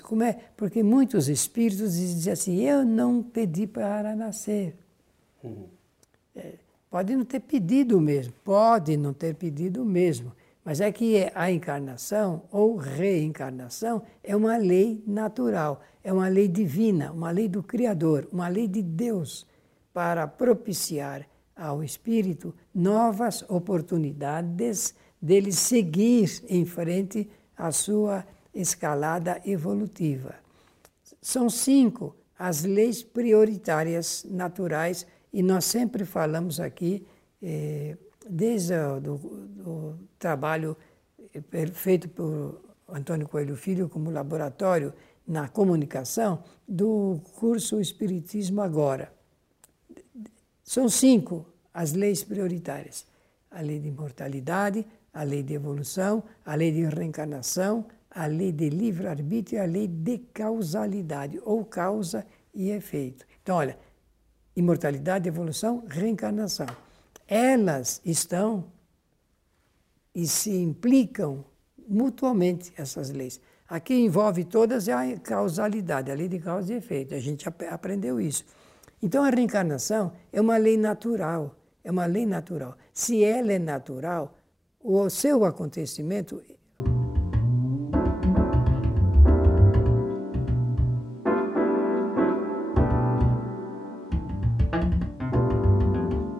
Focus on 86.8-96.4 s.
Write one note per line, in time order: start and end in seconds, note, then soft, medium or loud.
86.85 87.01 B2 medium
87.02 87.14 D2 soft
87.15 87.32 F2 medium
87.33 87.45 A2 medium
87.45 87.63 B2 medium
87.63 87.76 C3 medium
87.76 87.92 D3 medium
87.93 88.05 D#3 medium
87.93 88.04 F#3 medium
87.93 88.04 A3 soft
87.93 88.05 C4 medium
87.93 88.05 D4 medium
87.93 88.05 E4 medium
88.05 88.22 E3 medium
88.23 88.35 F#3 loud
88.35 88.52 D3 medium
88.35 88.52 F#3 medium
88.35 88.52 A3 medium
88.35 88.52 C4 soft
88.35 88.52 D4 medium
88.35 88.52 E4 medium
88.53 88.65 B2 medium
88.66 88.83 C3 medium
88.83 88.96 A2 medium
88.96 89.13 F#2 medium
89.14 89.26 D2 medium
89.25 90.09 G3 medium
89.25 90.09 A#3 medium
89.25 90.10 C4 soft
89.25 90.10 D4 soft
89.25 90.10 E4 medium
89.44 89.56 F2 medium
89.57 89.73 G2 medium
89.74 89.85 A2 medium
89.86 89.97 A#2 medium
90.34 90.46 C3 medium
90.47 90.76 B2 medium
90.77 90.95 B2 medium
91.25 91.37 G3 medium
91.25 91.37 A3 medium
91.25 91.37 B3 medium
91.25 91.37 D4 medium
91.25 91.37 F4 medium
91.55 91.96 G3 medium
91.55 91.96 A3 medium
91.55 91.96 B3 medium
91.55 91.96 D4 medium
91.55 91.97 E4 medium
92.16 92.27 F#3 medium
92.16 92.28 A3 medium
92.16 92.28 C4 medium
92.16 92.28 D4 medium
92.16 92.28 E4 medium
92.76 92.89 C3 medium
92.76 93.17 G3 medium
92.76 93.17 A3 medium
92.76 93.17 B3 medium
92.76 93.17 D4 medium
92.76 93.17 G4 medium
92.90 93.18 B2 medium
93.20 93.31 B2 medium
94.12 94.29 E3 medium
94.29 94.41 G2 medium
94.43 94.59 A#2 medium
94.59 94.73 D3 loud
94.73 94.81 E3 medium
94.81 94.91 F3 medium
94.92 95.01 E3 medium
95.01 95.20 D3 medium
95.20 95.32 C3 medium
95.32 95.50 B2 medium
95.32 96.15 G3 soft
95.32 96.16 A3 soft
95.32 96.16 B3 soft
95.32 96.16 D4 soft
95.32 96.16 F4 medium
95.50 95.62 A2 medium
95.63 95.80 G2 medium
95.80 95.94 F#2 medium
95.94 96.10 F2 medium
96.11 96.18 D2 medium